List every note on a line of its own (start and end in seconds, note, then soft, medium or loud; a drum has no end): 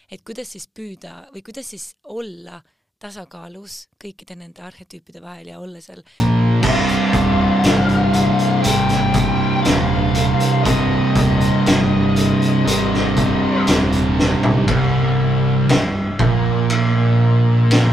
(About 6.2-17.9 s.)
6.20 6.60 A#2 medium
6.20 6.60 F3 loud
6.20 6.60 F3 medium
6.20 6.61 A#3 medium
6.62 6.96 C1 loud
6.62 8.64 C2 loud
6.62 8.62 G2 loud
6.62 8.67 C3 loud
6.62 8.70 F5 loud
6.62 kick loud
6.62 crash loud
6.88 closed hi-hat soft
7.13 7.46 D#1 medium
7.13 kick medium
7.13 closed hi-hat medium
7.63 8.29 G1 medium
7.63 snare loud
7.63 closed hi-hat loud
7.89 closed hi-hat soft
8.13 closed hi-hat medium
8.39 closed hi-hat soft
8.63 9.31 G#1 loud
8.63 10.65 C2 medium
8.63 10.63 G2 medium
8.63 9.67 G5 loud
8.63 closed hi-hat loud
8.67 10.67 C3 medium
8.89 snare soft
8.89 closed hi-hat soft
9.14 kick loud
9.14 closed hi-hat medium
9.62 10.60 F5 loud
9.62 snare loud
9.62 closed hi-hat loud
9.67 10.32 D#1 loud
10.15 closed hi-hat medium
10.40 closed hi-hat medium
10.63 10.98 C1 medium
10.63 12.63 C2 medium
10.63 12.64 G2 loud
10.63 13.62 D#5 medium
10.63 kick loud
10.63 closed hi-hat loud
10.68 12.65 C3 loud
11.15 11.49 D#1 medium
11.15 kick medium
11.15 closed hi-hat medium
11.41 closed hi-hat medium
11.66 12.32 G1 medium
11.66 snare loud
11.66 closed hi-hat loud
12.16 closed hi-hat medium
12.42 closed hi-hat soft
12.66 13.32 G#1 medium
12.66 14.64 C2 medium
12.66 14.65 G2 medium
12.66 14.66 C3 loud
12.66 closed hi-hat loud
12.94 snare soft
13.16 kick medium
13.16 closed hi-hat medium
13.67 14.33 D#1 medium
13.67 snare loud
13.67 closed hi-hat loud
13.92 closed hi-hat medium
14.19 snare medium
14.43 floor tom loud
14.68 15.65 C1 loud
14.68 15.67 C2 loud
14.68 kick loud
14.68 ride bell medium
15.68 16.16 C1 medium
15.68 16.09 C2 medium
15.68 snare loud
15.68 ride bell medium
16.19 17.92 A#1 loud
16.19 17.92 A#2 loud
16.19 kick loud
16.70 ride bell medium
17.71 snare loud
17.71 ride bell medium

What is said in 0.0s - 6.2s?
et kuidas siis püüda või kuidas siis olla tasakaalus kõikide nende arhetüüpide vahel ja olla seal